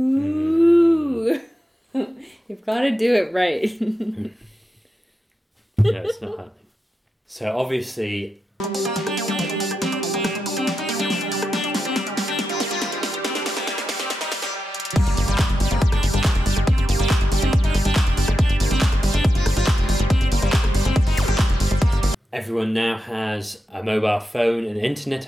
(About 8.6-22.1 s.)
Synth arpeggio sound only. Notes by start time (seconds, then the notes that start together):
8.64 G#3
8.74 G3
8.85 G4
8.96 G3
9.07 G3
9.17 A#3
9.28 G3
9.39 F3
9.49 G#3
9.60 G3
9.71 G4
9.82 G3
9.92 D4
10.03 F3
10.14 G3
10.24 G3
10.35 G#3
10.46 G3
10.57 G4
10.67 G3
10.78 G3
10.89 A#3
11.00 G3
11.10 F3
11.21 G#3
11.32 G3
11.42 G4
11.53 G3
11.64 D4
11.75 F3
11.85 G3
11.96 G3
12.07 G#3
12.17 G3
12.28 G4
12.39 G3
12.50 G3
12.60 A#3
12.71 G3
12.82 F3
12.92 G#3
13.03 G3
13.14 G4
13.25 G3
13.35 D4
13.46 F3
13.57 G3
13.67 G3
13.78 G#3
13.89 G3
13.99 G4
14.10 G3
14.21 G3
14.32 G3
14.42 G3
14.96 G3
15.07 G3
15.17 A#3
15.28 G3
15.39 G3
15.49 G#3
15.60 G3
15.71 G#3
15.82 G3
15.92 G#3
16.03 G3
16.14 G3
16.24 G3
16.35 G#3
16.46 G3
16.57 G#3
16.67 G3
16.78 G3
16.89 A#3
16.99 G3
17.10 G3
17.21 G#3
17.32 G3
17.42 G#3
17.53 G3
17.64 G#3
17.74 G3
17.85 G3
17.96 G3
18.07 G#3
18.17 G3
18.28 G#3
18.39 G3
18.49 G3
18.60 A#3
18.71 G3
18.82 G3
18.92 G#3
19.03 G3
19.14 G#3
19.24 G3
19.35 G#3
19.46 G3
19.57 G3
19.67 G3
19.78 G#3
19.89 G3
20.00 G#3
20.10 G3
20.21 G3
20.32 A#3
20.42 G3
20.53 G3
20.64 G#3
20.74 G3
20.85 G#3
20.96 G3
21.07 G#3
21.17 G3
21.28 G3
21.39 G3
21.49 G#4
21.60 G3
21.71 G3
21.82 G3
21.92 G3
22.03 A#3